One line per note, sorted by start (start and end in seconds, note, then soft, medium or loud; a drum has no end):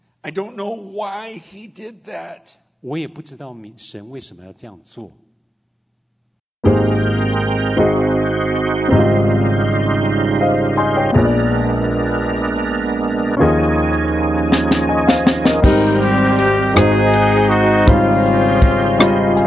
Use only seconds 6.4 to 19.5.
6.64 7.74 G#1 soft
6.64 7.74 G#2 soft
6.64 7.76 G#3 soft
6.64 7.77 A#3 soft
6.64 7.78 C4 soft
6.64 7.78 G4 soft
6.64 7.77 G#4 soft
6.64 7.78 A#4 medium
6.64 7.79 C5 soft
6.64 7.78 G5 soft
7.77 8.87 G#1 soft
7.77 8.87 G#2 soft
7.77 8.90 G#3 soft
7.77 8.87 C4 soft
7.77 8.89 D#4 soft
7.77 8.90 F#4 soft
7.77 8.91 G#4 soft
7.77 8.89 C5 medium
7.77 8.91 D#5 medium
8.88 11.11 G#1 soft
8.88 11.11 G#2 soft
8.88 11.12 G#2 soft
8.88 11.11 C#3 soft
8.88 11.11 G3 soft
8.88 11.10 C4 soft
8.88 11.11 D#4 soft
8.88 8.97 D#4 soft
8.88 11.11 F4 soft
8.88 11.11 C5 medium
8.93 11.12 G4 soft
8.93 10.40 D#5 soft
8.97 11.14 F4 soft
10.41 10.76 C5 soft
10.41 10.75 D#5 soft
10.41 10.76 F5 soft
10.77 10.96 D#5 soft
10.77 10.95 G#5 soft
10.77 11.12 C6 soft
10.97 11.17 C#5 soft
10.97 11.32 G5 soft
11.12 13.35 A#1 soft
11.12 13.35 A#2 soft
11.12 13.35 G#3 medium
11.12 13.34 B3 soft
11.12 13.35 B3 soft
11.12 13.35 D4 soft
11.12 13.35 G#4 soft
11.12 13.35 A#4 medium
11.16 13.36 A#4 soft
11.16 11.23 C#5 soft
11.25 13.40 D5 medium
13.37 15.60 D#2 medium
13.37 15.60 D#3 soft
13.37 15.58 C#4 medium
13.37 15.59 F4 soft
13.41 15.60 F3 medium
13.41 15.60 C#4 soft
13.41 15.61 D#4 soft
13.41 15.60 G#4 soft
13.41 15.60 G#4 medium
13.41 14.88 D#5 medium
14.52 snare soft
14.71 snare soft
14.89 15.07 D#5 soft
14.89 15.07 G#5 soft
15.07 15.43 C5 soft
15.07 15.43 F5 medium
15.07 snare soft
15.27 snare medium
15.44 15.64 A#4 soft
15.44 15.80 D#5 soft
15.44 snare medium
15.62 16.72 G#1 soft
15.62 16.72 G#2 soft
15.62 16.36 G3 medium
15.62 16.75 G3 soft
15.62 16.72 G3 medium
15.62 15.70 A#3 soft
15.62 16.37 C4 medium
15.62 16.72 C4 medium
15.62 15.99 D#4 medium
15.62 16.76 G4 soft
15.62 16.37 G4 soft
15.62 16.76 A#4 medium
15.62 16.38 A#4 medium
15.62 kick medium
15.62 crash medium
15.71 16.79 C4 soft
16.02 16.37 G4 medium
16.02 closed hi-hat soft
16.38 16.73 G4 medium
16.38 closed hi-hat soft
16.74 17.84 G#1 soft
16.74 17.84 G#2 soft
16.74 17.48 G#3 soft
16.74 17.88 G#3 medium
16.74 17.86 D#4 soft
16.74 17.49 D#4 soft
16.74 17.87 F#4 soft
16.74 17.49 F#4 soft
16.74 17.51 G#4 medium
16.74 16.82 B4 soft
16.74 17.50 C5 medium
16.74 cross-stick medium
16.74 closed hi-hat medium
16.79 17.85 C4 medium
16.79 17.85 D#4 medium
16.79 17.86 C5 medium
17.13 closed hi-hat soft
17.50 17.87 F#4 medium
17.50 closed hi-hat soft
17.86 19.46 G#1 soft
17.86 19.46 G#2 soft
17.86 19.46 C#3 soft
17.86 18.60 G3 medium
17.86 19.46 G3 soft
17.86 19.46 C#4 medium
17.86 19.46 D#4 soft
17.86 18.61 D#4 medium
17.86 17.93 E4 soft
17.86 19.46 F4 medium
17.86 18.61 F4 medium
17.86 19.46 C5 medium
17.86 18.62 C5 medium
17.86 kick medium
17.86 closed hi-hat medium
17.90 19.46 C4 medium
17.90 19.46 F4 soft
18.26 closed hi-hat soft
18.62 kick medium
18.62 closed hi-hat soft
18.98 19.46 G3 medium
18.98 19.46 D#4 medium
18.98 19.46 F4 medium
18.98 19.07 C#5 medium
18.98 cross-stick medium
18.98 closed hi-hat medium
19.08 19.46 D#5 medium
19.36 19.46 G#5 medium
19.36 closed hi-hat soft